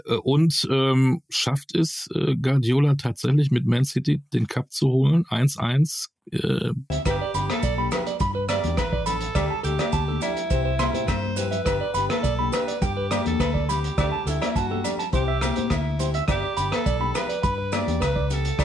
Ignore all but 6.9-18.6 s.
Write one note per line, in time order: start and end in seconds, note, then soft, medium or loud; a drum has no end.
6.92 7.01 E5 medium
6.92 closed hi-hat soft
7.05 7.18 G1 medium
7.05 7.23 B3 medium
7.05 7.24 D4 medium
7.05 7.24 G4 medium
7.05 7.16 B4 medium
7.05 kick medium
7.05 cross-stick medium
7.05 closed hi-hat soft
7.05 low agogo medium
7.05 maracas medium
7.10 7.48 G4 medium
7.21 7.30 D5 medium
7.34 7.47 G1 medium
7.34 7.52 B3 medium
7.34 7.53 D4 medium
7.34 7.53 G4 medium
7.34 7.44 B5 medium
7.34 closed hi-hat soft
7.34 maracas medium
7.49 7.91 A4 medium
7.49 cross-stick medium
7.49 closed hi-hat soft
7.49 high conga medium
7.49 low agogo medium
7.63 7.87 B1 medium
7.63 7.73 D5 medium
7.63 kick medium
7.63 closed hi-hat soft
7.63 maracas medium
7.78 7.92 D4 soft
7.78 7.92 G4 medium
7.78 7.87 B5 medium
7.78 high conga medium
7.91 8.10 B3 medium
7.91 8.10 D4 medium
7.91 8.11 G4 medium
7.91 8.02 B4 medium
7.91 cross-stick medium
7.91 closed hi-hat soft
7.91 low conga medium
7.91 low agogo medium
7.91 maracas medium
8.07 8.16 D5 medium
8.07 closed hi-hat soft
8.20 8.58 G2 medium
8.20 8.30 B5 medium
8.20 kick medium
8.20 closed hi-hat medium
8.20 maracas medium
8.35 8.44 B4 medium
8.49 8.65 B3 medium
8.49 8.80 D5 medium
8.49 8.59 D5 medium
8.49 cross-stick medium
8.49 closed hi-hat soft
8.49 high conga medium
8.49 low agogo medium
8.49 maracas medium
8.53 8.64 G4 medium
8.64 8.76 E2 medium
8.64 8.82 D4 soft
8.64 8.82 G4 soft
8.64 closed hi-hat soft
8.64 high conga medium
8.77 9.27 A1 medium
8.77 8.87 B4 medium
8.77 9.06 B4 medium
8.77 kick medium
8.77 cross-stick medium
8.77 closed hi-hat soft
8.77 low agogo medium
8.77 maracas medium
8.93 9.02 D5 medium
8.93 kick medium
9.06 9.25 B3 medium
9.06 9.25 D4 medium
9.06 9.60 A4 medium
9.06 9.16 B5 medium
9.06 closed hi-hat soft
9.06 low conga medium
9.06 maracas medium
9.21 closed hi-hat soft
9.35 9.48 D2 medium
9.35 9.53 G3 medium
9.35 9.54 D4 medium
9.35 9.54 G4 medium
9.35 9.45 D5 medium
9.35 muted nylon-string guitar stroke medium
9.35 kick medium
9.35 cross-stick medium
9.35 closed hi-hat soft
9.35 low agogo medium
9.35 maracas medium
9.50 9.60 A5 medium
9.63 9.77 D2 medium
9.63 9.83 G3 soft
9.63 9.83 A3 soft
9.63 9.83 D4 medium
9.63 10.18 G4 medium
9.63 9.73 A4 medium
9.63 closed hi-hat soft
9.63 maracas medium
9.67 9.84 G4 medium
9.78 9.88 D5 medium
9.78 cross-stick medium
9.78 closed hi-hat medium
9.78 high conga medium
9.78 low agogo medium
9.78 maracas soft
9.92 10.18 D2 medium
9.92 10.03 A5 medium
9.92 kick medium
9.92 closed hi-hat soft
9.92 maracas medium
10.08 10.22 A3 soft
10.08 10.23 D4 soft
10.08 10.23 G4 soft
10.08 10.17 A4 medium
10.08 high conga medium
10.21 10.40 G3 soft
10.21 10.40 A3 medium
10.21 10.41 D4 medium
10.21 11.10 E4 medium
10.21 10.41 G4 medium
10.21 10.32 D5 medium
10.21 closed hi-hat soft
10.21 high conga medium
10.21 low conga medium
10.21 low agogo medium
10.21 maracas medium
10.37 closed hi-hat soft
10.37 maracas soft
10.50 10.88 C2 medium
10.50 10.69 E3 medium
10.50 10.69 C4 medium
10.50 10.69 E4 medium
10.50 10.70 G4 medium
10.50 10.60 C5 medium
10.50 kick medium
10.50 closed hi-hat soft
10.50 low conga medium
10.50 maracas medium
10.65 10.74 C5 medium
10.79 10.94 E3 medium
10.79 10.94 C4 medium
10.79 10.93 E4 medium
10.79 10.92 G4 medium
10.79 10.89 C6 medium
10.79 cross-stick medium
10.79 closed hi-hat soft
10.79 high conga medium
10.79 low agogo medium
10.79 maracas medium
10.93 11.06 A2 medium
10.93 11.12 C4 soft
10.93 11.11 E4 soft
10.93 11.11 G4 soft
10.93 11.04 C5 medium
10.93 closed hi-hat soft
10.93 high conga medium
10.93 maracas soft
11.08 11.58 G2 medium
11.08 11.39 C5 medium
11.08 kick medium
11.08 cross-stick medium
11.08 closed hi-hat soft
11.08 high conga soft
11.08 low agogo medium
11.08 maracas medium
11.23 high conga medium
11.36 11.55 E3 medium
11.36 11.55 C4 medium
11.36 11.55 E4 medium
11.36 11.56 G4 medium
11.36 12.10 B4 medium
11.36 11.47 C5 medium
11.36 closed hi-hat soft
11.36 low conga medium
11.36 maracas loud
11.51 11.61 E5 medium
11.51 closed hi-hat soft
11.51 low conga medium
11.65 11.79 G1 medium
11.65 11.84 B3 medium
11.65 11.84 D4 medium
11.65 11.84 G4 medium
11.65 11.75 B4 medium
11.65 kick medium
11.65 cross-stick medium
11.65 closed hi-hat soft
11.65 low agogo medium
11.65 maracas medium
11.81 11.90 D5 medium
11.94 12.07 G1 medium
11.94 12.13 B3 medium
11.94 12.13 D4 medium
11.94 12.14 G4 medium
11.94 12.04 B5 medium
11.94 closed hi-hat soft
11.94 maracas medium
12.09 12.56 A4 medium
12.09 12.19 B4 medium
12.09 cross-stick medium
12.09 closed hi-hat soft
12.09 high conga medium
12.09 low agogo medium
12.23 12.48 B1 medium
12.23 12.33 D5 medium
12.23 kick medium
12.23 closed hi-hat soft
12.23 maracas medium
12.39 12.54 D4 soft
12.39 12.53 G4 soft
12.39 12.48 B5 medium
12.39 high conga medium
12.52 12.71 B3 soft
12.52 12.72 D4 medium
12.52 12.72 G4 medium
12.52 12.62 B4 medium
12.52 12.86 B4 medium
12.52 cross-stick medium
12.52 closed hi-hat soft
12.52 low agogo medium
12.52 maracas loud
12.68 12.77 D5 medium
12.68 closed hi-hat soft
12.81 13.19 G2 medium
12.81 13.27 G4 medium
12.81 12.92 G5 medium
12.81 kick medium
12.81 closed hi-hat soft
12.81 maracas medium
12.97 13.06 B4 medium
13.11 13.25 B3 medium
13.11 13.26 D4 medium
13.11 13.25 G4 medium
13.11 13.21 D5 medium
13.11 cross-stick medium
13.11 closed hi-hat soft
13.11 high conga medium
13.11 low agogo medium
13.11 maracas medium
13.26 13.38 E2 medium
13.26 13.44 D4 soft
13.26 13.43 G4 soft
13.26 13.71 A4 medium
13.26 closed hi-hat soft
13.26 high conga medium
13.40 13.89 D2 medium
13.40 13.49 B4 medium
13.40 kick medium
13.40 cross-stick medium
13.40 closed hi-hat soft
13.40 low agogo medium
13.40 maracas medium
13.54 13.63 D5 medium
13.54 kick medium
13.69 13.86 B3 medium
13.69 13.87 D4 medium
13.69 13.98 G4 medium
13.69 13.87 G4 medium
13.69 13.78 B5 medium
13.69 closed hi-hat soft
13.69 low conga medium
13.69 maracas medium
13.84 closed hi-hat soft
13.98 14.10 D2 medium
13.98 14.16 G3 medium
13.98 14.16 A3 medium
13.98 14.16 D4 medium
13.98 14.16 G4 medium
13.98 14.30 G4 medium
13.98 14.07 D5 medium
13.98 kick medium
13.98 cross-stick medium
13.98 closed hi-hat soft
13.98 low agogo medium
13.98 maracas medium
14.12 14.21 A5 medium
14.26 14.38 D2 medium
14.26 14.44 G3 medium
14.26 14.44 A3 medium
14.26 14.45 D4 medium
14.26 14.59 E4 medium
14.26 14.45 G4 medium
14.26 14.36 A4 medium
14.26 closed hi-hat medium
14.26 maracas medium
14.42 14.51 D5 medium
14.42 cross-stick medium
14.42 closed hi-hat medium
14.42 high conga medium
14.42 low agogo medium
14.56 14.80 G2 medium
14.56 14.85 F#4 medium
14.56 14.65 A5 medium
14.56 kick medium
14.56 closed hi-hat soft
14.56 maracas medium
14.70 14.84 A3 soft
14.70 14.84 D4 soft
14.70 14.84 G4 medium
14.70 14.80 A4 medium
14.70 high conga medium
14.84 15.02 G3 soft
14.84 15.02 A3 medium
14.84 15.03 D4 medium
14.84 15.03 G4 medium
14.84 14.94 D5 medium
14.84 closed hi-hat soft
14.84 low conga medium
14.84 low agogo medium
14.84 maracas medium
14.99 15.08 A5 medium
14.99 closed hi-hat soft
15.12 15.50 C2 medium
15.12 15.30 E3 medium
15.12 15.30 C4 medium
15.12 15.31 E4 medium
15.12 15.31 G4 medium
15.12 15.74 G4 medium
15.12 15.23 C5 medium
15.12 kick medium
15.12 closed hi-hat soft
15.12 maracas medium
15.28 15.37 E5 medium
15.41 15.57 E3 medium
15.41 15.56 C4 medium
15.41 15.56 E4 medium
15.41 15.55 G4 medium
15.41 cross-stick medium
15.41 closed hi-hat soft
15.41 high conga medium
15.41 low agogo medium
15.41 maracas medium
15.56 15.69 A2 medium
15.56 15.74 C4 soft
15.56 15.74 E4 soft
15.56 15.66 C5 medium
15.56 muted nylon-string guitar stroke medium
15.56 closed hi-hat soft
15.56 high conga medium
15.70 16.20 D2 medium
15.70 16.15 E4 medium
15.70 kick medium
15.70 cross-stick medium
15.70 closed hi-hat soft
15.70 low agogo medium
15.70 maracas medium
15.99 16.17 E3 medium
15.99 16.17 C4 medium
15.99 16.18 E4 medium
15.99 16.18 G4 medium
15.99 16.09 C5 medium
15.99 closed hi-hat soft
15.99 low conga medium
15.99 maracas medium
16.14 16.24 E5 medium
16.14 closed hi-hat soft
16.27 16.41 G1 medium
16.27 16.46 B3 medium
16.27 16.46 D4 medium
16.27 16.46 G4 medium
16.27 16.71 G4 medium
16.27 16.38 D5 medium
16.27 kick medium
16.27 cross-stick medium
16.27 closed hi-hat soft
16.27 low agogo medium
16.27 maracas medium
16.43 16.52 D5 medium
16.55 16.70 G1 medium
16.55 16.74 B3 medium
16.55 16.75 D4 medium
16.55 16.75 G4 medium
16.55 16.67 B5 medium
16.55 closed hi-hat soft
16.55 maracas medium
16.72 17.20 A4 medium
16.72 16.81 B4 medium
16.72 cross-stick medium
16.72 closed hi-hat soft
16.72 high conga medium
16.72 low agogo medium
16.86 17.11 B1 medium
16.86 16.96 D5 medium
16.86 kick medium
16.86 closed hi-hat soft
16.86 maracas medium
17.00 17.13 D4 soft
17.00 17.14 G4 medium
17.00 17.10 B5 medium
17.00 high conga medium
17.14 17.32 B3 medium
17.14 17.32 D4 medium
17.14 17.33 G4 medium
17.14 17.25 B4 medium
17.14 cross-stick medium
17.14 closed hi-hat soft
17.14 low conga medium
17.14 low agogo medium
17.14 maracas medium
17.18 17.77 B4 medium
17.29 17.38 D5 medium
17.29 closed hi-hat soft
17.43 17.81 G2 medium
17.43 17.53 B5 medium
17.43 kick medium
17.43 closed hi-hat soft
17.43 maracas medium
17.58 muted clean electric guitar stroke medium
17.72 17.87 B3 medium
17.72 17.87 D4 medium
17.72 17.85 G4 medium
17.72 17.82 D5 medium
17.72 cross-stick medium
17.72 closed hi-hat medium
17.72 high conga medium
17.72 low agogo medium
17.72 maracas medium
17.76 18.03 D5 medium
17.86 17.99 E2 medium
17.86 18.05 D4 soft
17.86 18.04 G4 soft
17.86 closed hi-hat soft
17.86 high conga medium
18.00 18.50 C#2 loud
18.00 18.10 B4 medium
18.00 kick medium
18.00 cross-stick medium
18.00 closed hi-hat soft
18.00 low agogo medium
18.00 maracas medium
18.05 18.35 B4 medium
18.16 18.25 D5 medium
18.16 kick medium
18.28 18.47 B3 medium
18.28 18.48 D4 medium
18.28 18.48 G4 medium
18.28 closed hi-hat soft
18.28 low conga medium
18.28 maracas medium
18.33 18.64 A4 medium
18.45 closed hi-hat soft
18.57 18.64 D2 medium
18.57 18.64 G3 medium
18.57 18.64 A3 medium
18.57 18.64 D4 medium
18.57 18.64 G4 medium
18.57 18.64 D5 medium
18.57 kick medium
18.57 cross-stick medium
18.57 closed hi-hat soft
18.57 low agogo medium
18.57 maracas medium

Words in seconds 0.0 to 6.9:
Äh, Und ähm, schafft es äh, Guardiola tatsächlich mit Man City den Cup zu holen? 1-1 äh,